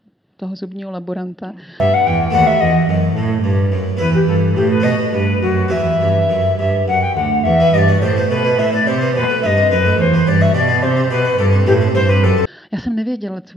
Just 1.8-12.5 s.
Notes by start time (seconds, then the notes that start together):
Already playing: G4
1.80 G2 E5
1.94 F#5
2.06 E2 G5
2.31 D#2 A3 B3 F#4 F#5
2.35 D#2
2.47 E5
2.61 E2 D#5
2.88 F#2
3.15 A2
3.43 G2
3.71 F#2
3.97 E2 B3 E4 B4
4.15 G4
4.27 G2 A4
4.56 A2 G4
4.70 B4
4.80 B2 A3 B3 F#4 D#5
4.85 B2
5.12 G2 B4
5.42 F#2 F#4
5.68 E2 B3 E4 E5
6.00 G2
6.29 F#2
6.58 G2 E5
6.87 F#2 F#5
7.01 G5
7.15 D2 F#5
7.43 E2 E5
7.60 B3
7.73 G2 G4 D#5
7.78 D5
7.88 F#4
8.02 A2 G4 C5
8.17 B3
8.30 B2 A3 B4
8.45 B3
8.58 A2 E4 E5
8.73 B3 D5
8.87 C3 G4 C5
9.01 B3
9.15 B2 B4
9.30 A3
9.42 G2 D#4 D#5 E5
9.57 C4
9.71 F#2 D#4 B4
9.85 A3
9.99 E2 C5
10.14 B3
10.27 G2 G4 D5
10.41 F#4 E5
10.54 B2 G4 D5
10.68 B3
10.82 C3 C5
10.97 C4
11.10 B2 G4 B4
11.25 F#4
11.38 G2 G4 A4
11.53 C4
11.66 A2 B3 G4
11.81 C4
11.94 G2 E4 C5
12.09 C4 B4
12.23 F#2 G4 A4
12.38 C4